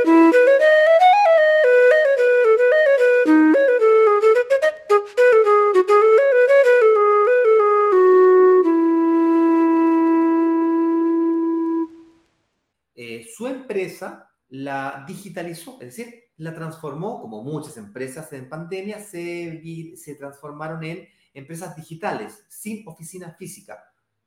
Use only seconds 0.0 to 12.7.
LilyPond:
\new Staff \with { instrumentName = "Recorder" } { \time 3/4 \key e \major \tempo 4 = 105 e'8 b'16 cis''16 dis''8 e''16 fis''16 gis''16 e''16 dis''8 | b'8 dis''16 cis''16 b'8 a'16 b'16 dis''16 cis''16 b'8 | dis'8 cis''16 b'16 a'8 gis'16 a'16 b'16 cis''16 dis''8 | gis'8 b'16 a'16 gis'8 fis'16 gis'16 a'16 cis''16 b'16 cis''16 |
b'16 a'16 gis'8 b'16 a'16 gis'8 fis'4 | e'2.~ | e'2. | }